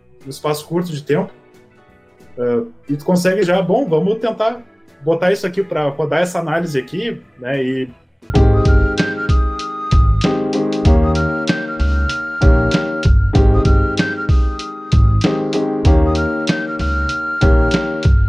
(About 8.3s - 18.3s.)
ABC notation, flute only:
X:1
M:4/4
L:1/16
Q:"Swing 16ths" 1/4=96
K:Ab
V:1 name="Flute"
z e' f'2 g' f' e'6- e' z3 | z e' f'2 g' f' f'8- f'2 | z e' f'2 g' f' e'6- e' z3 | z e' f'2 g' f' f'8- f'2 |]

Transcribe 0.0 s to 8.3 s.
um espaço curto de tempo uh, e tu consegue já, bom, vamos tentar botar isso aqui para rodar essa análise aqui né, e